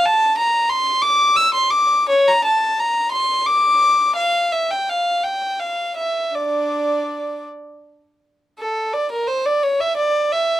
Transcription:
X:1
M:6/8
L:1/16
Q:3/8=57
K:Dm
V:1 name="Violin"
a2 b2 c'2 d'2 e' c' d'2 | ^c b a2 b2 =c'2 d'4 | f2 e g f2 g2 f2 e2 | [Dd]6 z6 |
A2 d B c d ^c e d2 e2 |]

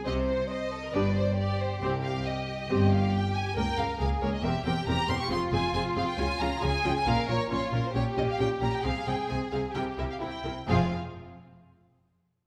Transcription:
X:1
M:4/4
L:1/16
Q:1/4=136
K:Fm
V:1 name="Violin section"
e2 c2 c2 =A B =B2 c2 =d2 c2 | c2 f2 e6 f2 g2 a2 | g2 f2 f2 d e =e2 g2 b2 c' d' | c'2 a2 a2 f g a2 b2 a2 g a |
f2 d2 d2 B c d2 e f g2 b g | f2 g2 a2 f2 g2 =e f g4 | f2 z12 z2 |]
V:2 name="Violin section"
c4 e4 =d4 G4- | G8 G8 | B4 A4 G8 | F12 A4 |
B4 F4 G8 | A8 G4 =E2 z2 | [FA]2 z12 z2 |]
V:3 name="Viola section"
[CG]2 z6 [=DG]2 z6 | [CG]2 z6 [CG]2 z6 | [B,B]2 [B,B]2 [B,B]2 [B,B]2 [CB]2 [CB]2 [CB]2 [CB]2 | [CA]2 [CA]2 [CA]2 [CA]2 [DF]2 [DF]2 [DF]2 [DF]2 |
[DF]2 [DF]2 [DF]2 [DF]2 [DG]2 [DG]2 [DG]2 [DG]2 | [CA]2 [CA]2 [CA]2 [CA]2 [=EB]2 [EB]2 [EB]2 [EB]2 | [F,C]2 z12 z2 |]
V:4 name="Cello section" clef=bass
C,4 z4 G,,4 z4 | C,,4 z4 G,,4 z4 | D,,2 D,,2 D,,2 D,,2 =E,,2 E,,2 E,,2 E,,2 | F,,2 F,,2 F,,2 F,,2 D,2 D,2 D,2 D,2 |
B,,2 B,,2 B,,2 B,,2 B,,2 B,,2 B,,2 B,,2 | C,2 C,2 C,2 C,2 C,2 C,2 C,2 C,2 | F,,2 z12 z2 |]
V:5 name="Double bass section" clef=bass
C,,4 z4 G,,,4 z4 | C,,4 z4 G,,,4 z4 | D,,2 D,,2 D,,2 D,,2 =E,,,2 E,,,2 E,,,2 E,,,2 | F,,,2 F,,,2 F,,,2 F,,,2 D,,2 D,,2 D,,2 D,,2 |
B,,,2 B,,,2 B,,,2 B,,,2 B,,,2 B,,,2 B,,,2 B,,,2 | C,,2 C,,2 C,,2 C,,2 C,,2 C,,2 C,,2 C,,2 | F,,,2 z12 z2 |]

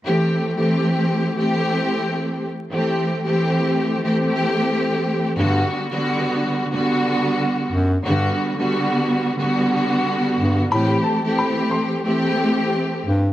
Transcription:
X:1
M:4/4
L:1/16
Q:"Swing 16ths" 1/4=90
K:Ador
V:1 name="Upright piano"
z16 | z16 | z16 | z16 |
b2 a2 b2 c'3 z6 z |]
V:2 name="String section"
[E,A,CG]3 [E,A,CG]4- [E,A,CG] [E,A,CG]6 z2 | [E,A,CG]3 [E,A,CG]4- [E,A,CG] [E,A,CG]6- [E,A,CG] z | [D,G,B,F]3 [D,G,B,F]4- [D,G,B,F] [D,G,B,F]6 z2 | [D,G,B,F]3 [D,G,B,F]4- [D,G,B,F] [D,G,B,F]6- [D,G,B,F] z |
[E,A,CG]3 [E,A,CG]4- [E,A,CG] [E,A,CG]6 z2 |]
V:3 name="Bass clarinet" clef=bass
z16 | z16 | G,,2 z12 F,,2 | G,,2 z12 G,,2 |
A,,2 z12 G,,2 |]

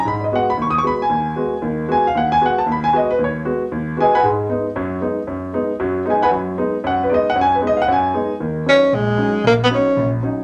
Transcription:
X:1
M:4/4
L:1/16
Q:"Swing" 1/4=230
K:G#m
V:1 name="Grand piano"
b2 [=d^d]2 f2 b2 (3c'2 d'2 c'2 b2 g2- | g8 z4 g2 ^e2 | f2 g2 f2 =a2 b2 g2 d2 B2 | c2 z8 z2 [GBdg]2 [Bfgb]2 |
z16 | z12 [GBdg]2 [Bfgb]2 | z8 f2 B2 [=d^d]2 f2 | g2 B2 d2 [^ef]2 g6- g z |
[K:Ebm] z16 | z16 |]
V:2 name="Grand piano" clef=bass
G,,4 [G,B,F]2 z2 D,,4 [G,B,F]2 z2 | D,,4 [G,B,F]2 z2 [D,,D,]4 [G,B,F]2 z2 | D,,4 [G,B,F]2 z2 D,,4 [G,B,F]2 z2 | D,,4 [G,B,F]2 z2 D,,4 [G,B,F]2 z2 |
[G,,G,]4 [G,B,D]2 z2 [F,,F,]4 [G,B,D]2 z2 | F,,4 [G,B,D]2 z2 [F,,F,]4 [G,B,D]2 z2 | [F,,F,]4 [G,B,D]2 z2 F,,4 [G,B,D]2 z2 | F,,4 [G,B,D]2 z2 F,,4 [G,B,D]2 z2 |
[K:Ebm] [E,,E,]4 [G,DE]2 z2 B,,,4 [G,DE]2 z2 | B,,,4 [G,DE]2 z2 B,,,4 [G,DE]2 z2 |]
V:3 name="Tenor saxophone"
z16 | z16 | z16 | z16 |
z16 | z16 | z16 | z16 |
[K:Ebm] z4 D4 A,8 | B,2 C2 D6 z6 |]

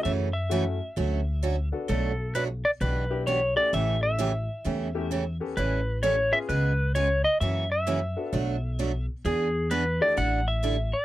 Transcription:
X:1
M:4/4
L:1/8
Q:"Swing" 1/4=130
K:Amix
V:1 name="Electric slide guitar"
e e6 z | A2 B d B2 c d | e e6 z | B2 c e B2 c _e |
e e6 z | ^G2 B d f e2 d |]
V:2 name="Upright piano"
z2 [A,CEF] z4 [B,DFA] | z4 z [B,DEG] z [A,CEG]- | [A,CEG]2 z3 [A,CEG] z [B,CGA] | z3 [B,C=F^G] z4 |
z3 [B,DFA] z4 | z3 [A,DEG] z4 |]
V:3 name="Steel-string acoustic guitar"
[C,E,A,CF] z [C,E,A,CF] z [D,F,A,CF] z [D,F,A,CF] z | [B,,F,A,DF] z [B,,F,A,DF] z [B,,E,B,DG] z [B,,E,B,DG] z | [C,E,A,CG] z [C,E,A,CG] z [C,E,A,CG] z [C,E,A,CG] z | [E,G,CEA] z [E,G,CEA] z [C,^G,B,^E^G] z [C,G,B,EG] z |
[C,E,^A,CF] z [C,E,A,CF] z [B,,F,=A,DF] z [B,,F,A,DF] z | [E,B,D^G] z [E,B,DG] z [D,=G,DEA] z [D,G,DEA] z |]
V:4 name="Upright bass" clef=bass
F,,4 D,,4 | B,,,4 B,,,4 | A,,,4 E,,4 | A,,,4 C,,4 |
F,,4 B,,,4 | E,,4 A,,,4 |]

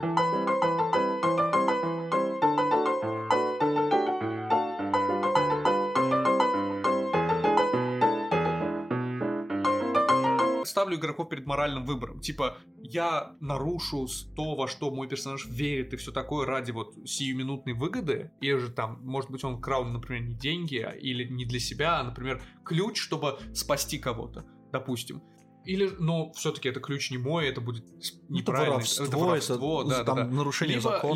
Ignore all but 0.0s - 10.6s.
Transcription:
X:1
M:2/4
L:1/16
Q:1/4=101
K:C
V:1 name="Upright piano"
A [Bb]2 [cc'] [Bb] [Aa] [Bb]2 | [cc'] [dd'] [cc'] [Bb]3 [cc']2 | [Aa] [Bb] [Aa] [cc']3 [Bb]2 | [Aa] [Aa] [Gg] [^F^f]3 [A=fa]2- |
[Afa] [Bb]2 [cc'] [Bb] [Aa] [Bb]2 | [cc'] [dd'] [cc'] [Bb]3 [cc']2 | [^G^g] [Aa] [Gg] [Bb]3 [Aa]2 | [^G^g] [Gg] z6 |
[K:Cmix] z [cc']2 [dd'] [cc'] [Bb] [cc']2 |]
V:2 name="Upright piano"
E,2 [G,CE]2 E,2 [G,CE]2 | E,2 [G,CE]2 E,2 [G,CE]2 | D,2 [A,D^F]2 A,,2 [A,DF]2 | D,2 [A,D^F]2 A,,2 [A,DF]2 |
G,,2 [G,DF]2 D,,2 [G,DF]2 | C,2 [G,CE]2 G,,2 [G,CE]2 | E,,2 [^G,DE]2 B,,2 [G,DE]2 | E,,2 [^G,DE]2 B,,2 [G,DE]2 |
[K:Cmix] G,,2 [B,CE]2 C,2 [B,CE]2 |]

